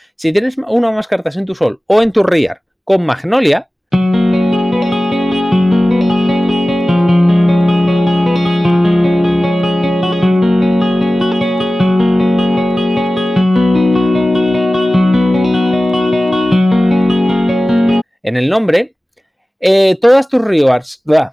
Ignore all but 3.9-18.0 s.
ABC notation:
X:1
M:4/4
L:1/16
Q:1/4=153
K:F#
V:1 name="Clean electric guitar"
F,2 A,2 C2 G2 B, C G2 C2 G2 | F,2 A,2 B, C G2 C2 G2 C2 E,2 | E,2 G,2 C2 G2 C2 G2 B, C G2 | E,2 G,2 C2 G2 C2 G2 C2 F G |
F,2 A,2 C2 G2 C2 F G C2 G2 | F,2 A,2 C2 G2 C2 G2 C2 G2 | F,2 B,2 D2 F2 D2 F2 D2 F2 | F,2 B,2 C D F2 D2 F2 D2 F2 |
F,2 A,2 C2 G2 A,2 C2 A,2 G2 |]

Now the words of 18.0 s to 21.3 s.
en el nombre, eh, todas tus rewards,